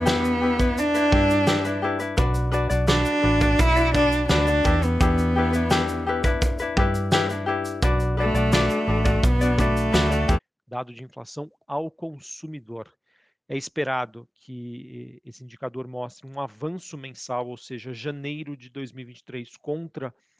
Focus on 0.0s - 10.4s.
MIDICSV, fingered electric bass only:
0, 0, Header, 1, 2, 480
1, 0, Start_track
1, 0, Key_signature, 1, "minor"
1, 0, Tempo, 705219
1, 1485, Time_signature, 4, 2, 24, 8
1, 7073, End_track
2, 0, Start_track
2, 0, Title_t, "Fingered electric bass"
2, 0, Program_c, 0, 33
2, 0, Note_on_c, 0, 40, 102
2, 737, Note_off_c, 0, 40, 0
2, 766, Note_on_c, 0, 43, 86
2, 1458, Note_off_c, 0, 43, 0
2, 1485, Note_on_c, 0, 35, 100
2, 1818, Note_off_c, 0, 35, 0
2, 1842, Note_on_c, 0, 35, 88
2, 2064, Note_off_c, 0, 35, 0
2, 2203, Note_on_c, 0, 33, 90
2, 2425, Note_off_c, 0, 33, 0
2, 2446, Note_on_c, 0, 35, 85
2, 2899, Note_off_c, 0, 35, 0
2, 2927, Note_on_c, 0, 38, 91
2, 3147, Note_off_c, 0, 38, 0
2, 3163, Note_on_c, 0, 40, 96
2, 3385, Note_off_c, 0, 40, 0
2, 3408, Note_on_c, 0, 40, 113
2, 4579, Note_off_c, 0, 40, 0
2, 4605, Note_on_c, 0, 43, 87
2, 5297, Note_off_c, 0, 43, 0
2, 5325, Note_on_c, 0, 35, 101
2, 5658, Note_off_c, 0, 35, 0
2, 5677, Note_on_c, 0, 35, 81
2, 5901, Note_off_c, 0, 35, 0
2, 6041, Note_on_c, 0, 33, 91
2, 6263, Note_off_c, 0, 33, 0
2, 6286, Note_on_c, 0, 35, 89
2, 6738, Note_off_c, 0, 35, 0
2, 6763, Note_on_c, 0, 38, 90
2, 6984, Note_off_c, 0, 38, 0
2, 7005, Note_on_c, 0, 40, 99
2, 7073, Note_off_c, 0, 40, 0
2, 7073, End_track
0, 0, End_of_file